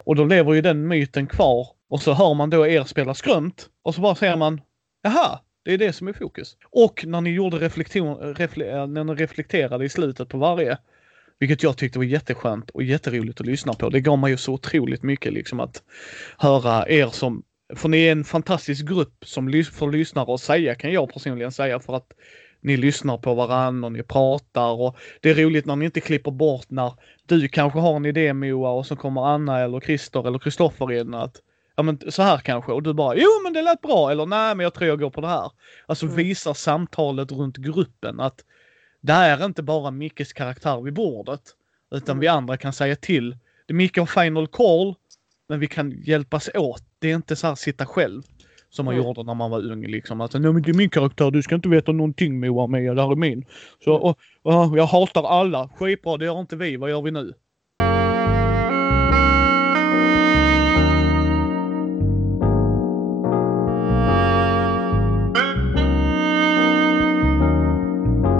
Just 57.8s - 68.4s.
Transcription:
Already playing: fingered electric bass F#1, tine electric piano F#3 A#3 C#4 F4 G#4, tenor saxophone A#3
58.26 fingered electric bass G#1
58.70 tenor saxophone C#4
58.90 fingered electric bass C2
59.08 fingered electric bass C#2, tine electric piano F#3 B3 C#4 D#4 A#4, tenor saxophone C#4
59.75 tenor saxophone D#4
59.92 tine electric piano F#3 B3 C#4 D#4 A#4
60.15 muted fingered electric bass stroke
60.34 fingered electric bass C#2
60.74 fingered electric bass D#2, tine electric piano F#3 A#3 C#4 D#4 A#4
62.00 fingered electric bass G1
62.41 fingered electric bass G#1, tine electric piano F#3 A#3 B3 D#4 G#4
63.24 tine electric piano B2 F#3 A#3 D#4 F#4
63.32 tine electric piano G#4
63.67 tenor saxophone A#3, muted fingered electric bass stroke
63.90 fingered electric bass B1
64.07 fingered electric bass F#1, tine electric piano F#3 A3 C#4 F4 G#4
64.13 tine electric piano A#3
64.92 fingered electric bass G#1
65.35 tenor saxophone C#4
65.56 fingered electric bass C2
65.74 fingered electric bass C#2, tine electric piano F#3 B3 C#4 D#4 A#4, tenor saxophone D#4
66.56 tine electric piano F#3 B3 C#4 D#4 A#4
67.00 muted fingered electric bass stroke
67.23 fingered electric bass C#2
67.40 fingered electric bass D#2, tine electric piano F#3 A#3 C#4 D#4 A#4
67.82 muted fingered electric bass stroke
68.05 fingered electric bass A#1
68.23 fingered electric bass F#1, tine electric piano F#3 A#3 C#4 F4 G#4

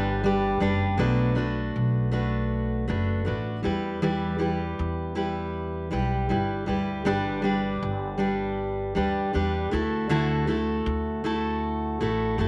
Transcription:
Already playing: upright bass G1, steel-string acoustic guitar G3 D4 G4 B4, felt piano G4 B4 D5
0.24 steel-string acoustic guitar G3 D4 G4 B4
0.60 upright bass F#1, steel-string acoustic guitar G3 D4 G4 B4
0.97 upright bass B1, steel-string acoustic guitar B2 F#3 A3 D4 F#4 B4
1.35 steel-string acoustic guitar A3 D4 F#4 B4
1.76 upright bass B1
2.12 steel-string acoustic guitar A3 D4 F#4 B4
2.88 upright bass F#1, steel-string acoustic guitar A3 D4 F#4 B4
3.25 upright bass A1, steel-string acoustic guitar A3 D4 F#4 B4
3.63 upright bass E2, steel-string acoustic guitar G3 E4 G4 B4
4.02 steel-string acoustic guitar E3 G3 E4 G4 B4
4.38 steel-string acoustic guitar G3 E4 G4 B4
4.79 upright bass E2
5.15 steel-string acoustic guitar G3 E4 G4 B4
5.91 upright bass B1, steel-string acoustic guitar G3 E4 G4 B4
6.29 upright bass G1, steel-string acoustic guitar G3 E4 G4 B4
6.66 upright bass D2, steel-string acoustic guitar G3 E4 G4 B4
7.05 upright bass G1, steel-string acoustic guitar G3 D4 G4 B4
7.42 steel-string acoustic guitar G3 D4 G4 B4
7.83 upright bass G1
8.18 steel-string acoustic guitar G3 D4 G4 B4
8.95 upright bass D2, steel-string acoustic guitar G3 D4 G4 B4
9.33 upright bass E2, steel-string acoustic guitar G3 D4 G4 B4
9.71 upright bass D2, steel-string acoustic guitar A3 E4 F#4 A4
10.09 steel-string acoustic guitar D3 A3 E4 F#4 A4
10.47 steel-string acoustic guitar A3 E4 F#4 A4
10.86 upright bass D2
11.24 steel-string acoustic guitar A3 E4 F#4 A4
12.00 upright bass A1, steel-string acoustic guitar A3 E4 F#4 A4
12.38 upright bass F#1, steel-string acoustic guitar A3 E4 F#4 A4

